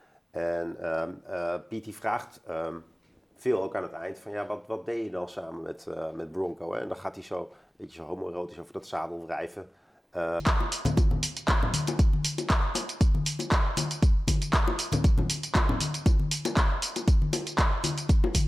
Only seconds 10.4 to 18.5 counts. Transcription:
10.47 kick, clap, closed hi-hat, tambourine
10.60 high bongo
10.72 open hi-hat, tambourine
10.85 closed hi-hat, tambourine, high conga, low conga
10.97 kick, closed hi-hat, tambourine, high bongo
11.11 high conga, low conga
11.23 open hi-hat, tambourine
11.37 closed hi-hat, tambourine
11.48 kick, clap, closed hi-hat, tambourine, high bongo
11.63 low conga
11.74 open hi-hat, tambourine, high conga
11.87 closed hi-hat, tambourine, high bongo
11.99 kick, closed hi-hat, tambourine
12.13 high conga
12.25 open hi-hat, tambourine
12.38 closed hi-hat, tambourine, high bongo
12.50 kick, clap, closed hi-hat, tambourine
12.75 open hi-hat, tambourine, high bongo
12.89 closed hi-hat, tambourine
13.01 kick, closed hi-hat, tambourine
13.15 high conga
13.26 open hi-hat, tambourine
13.39 closed hi-hat, tambourine, high bongo
13.52 kick, clap, closed hi-hat, tambourine
13.77 open hi-hat, tambourine, high bongo, high conga
13.91 closed hi-hat, tambourine
14.03 kick, closed hi-hat, tambourine
14.28 kick, open hi-hat, tambourine, high bongo, high conga
14.42 closed hi-hat, tambourine
14.53 kick, clap, closed hi-hat, tambourine
14.68 high bongo
14.79 open hi-hat, tambourine
14.92 closed hi-hat, tambourine, high conga, low conga
15.04 kick, closed hi-hat, tambourine
15.18 high bongo, high conga, low conga
15.30 open hi-hat, tambourine
15.43 closed hi-hat, tambourine
15.55 kick, clap, closed hi-hat, tambourine, high bongo
15.69 low conga
15.80 open hi-hat, tambourine, high conga
15.94 closed hi-hat, tambourine
16.06 kick, closed hi-hat, tambourine, high bongo
16.19 high conga
16.31 open hi-hat, tambourine
16.45 closed hi-hat, tambourine, high bongo
16.57 kick, clap, closed hi-hat, tambourine
16.82 open hi-hat, tambourine
16.96 closed hi-hat, tambourine, high bongo
17.08 kick, closed hi-hat, tambourine
17.22 high conga
17.33 open hi-hat, tambourine, high bongo
17.47 closed hi-hat, tambourine
17.58 kick, clap, closed hi-hat, tambourine
17.84 open hi-hat, tambourine, high bongo, high conga
17.98 closed hi-hat, tambourine
18.09 kick, closed hi-hat, tambourine
18.24 high bongo
18.35 kick, open hi-hat, tambourine, high conga

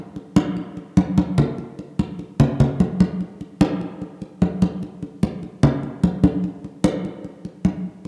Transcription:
0.16 high conga
0.36 high conga
0.57 high conga
0.77 high conga
0.97 high conga
1.18 high conga
1.38 low conga
1.58 high conga
1.79 high conga
1.99 high conga
2.19 high conga
2.40 high conga, low conga
2.60 high conga, low conga
2.80 high conga
3.00 high conga
3.21 high conga
3.41 high conga
3.61 high conga
3.81 high conga
4.02 high conga
4.22 high conga
4.42 high conga
4.62 high conga
4.83 high conga
5.03 high conga
5.23 high conga
5.43 high conga
5.63 high conga, low conga
5.83 high conga
6.03 high conga
6.24 high conga
6.44 high conga
6.64 high conga
6.84 high conga
7.05 high conga
7.24 high conga
7.45 high conga
7.65 high conga

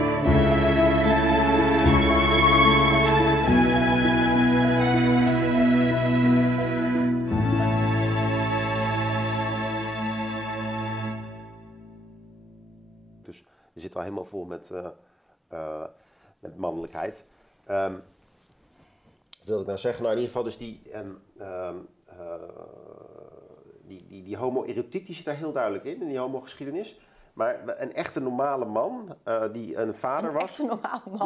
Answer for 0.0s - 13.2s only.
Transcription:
Already playing: A2 D3 A3 D4 E4 A4 D5 E5
0.00 E4
0.25 C#2 C#3 E4 A4 E5
0.52 E5
0.66 C#4
0.79 E4
1.05 A3 A4 A5
1.31 E5
1.45 C#4
1.58 E4
1.84 C#2 C#3 C#6
2.10 E5
2.24 E4
2.38 E4
2.64 A3 A4
2.92 E5
3.05 C#4 A5
3.20 E4
3.47 B1 B2 B4 G#5
3.76 E5
3.90 B3
4.04 E4
4.34 B3 B4
4.65 E5
4.79 B3 F#5
4.94 E4
5.26 B2 E5
5.58 E5
5.74 E4
5.91 E4
6.23 B3 B4
6.58 E5
6.77 B3
6.95 E4
7.30 A1 A2 E4 C#5 A5
7.38 A2 A3
7.45 C#4
7.52 E4
7.59 E5

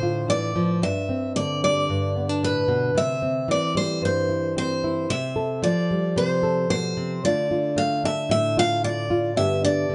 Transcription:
Already playing: A2 D3 A3 D4 C5
0.03 F4
0.28 E3 D5
0.56 F3
0.82 G2 E5
1.09 C4
1.36 D3 D5
1.63 G3 D5
1.89 G2
2.16 B3
2.29 D4
2.43 A2 B4
2.68 B2
2.95 C3 E5
3.22 C4
3.48 E3 D5
3.75 G3 C5
4.01 G2 C5
4.29 E4
4.57 C4 C5
4.84 E4
5.10 C3 E5
5.36 A4
5.62 F3 D5
5.91 G3
6.16 C3 C5
6.43 A4
6.70 B2 C5
6.97 C3
7.24 D3 A3 D4 F4 D5
7.51 F4
7.76 A3 F5
8.04 D4 E5
8.29 A2 E5
8.57 F4 F5
8.84 F4 D5
9.10 F4
9.36 G2 D3 B3 D4 G4 E5
9.64 D4 D5
9.89 D3

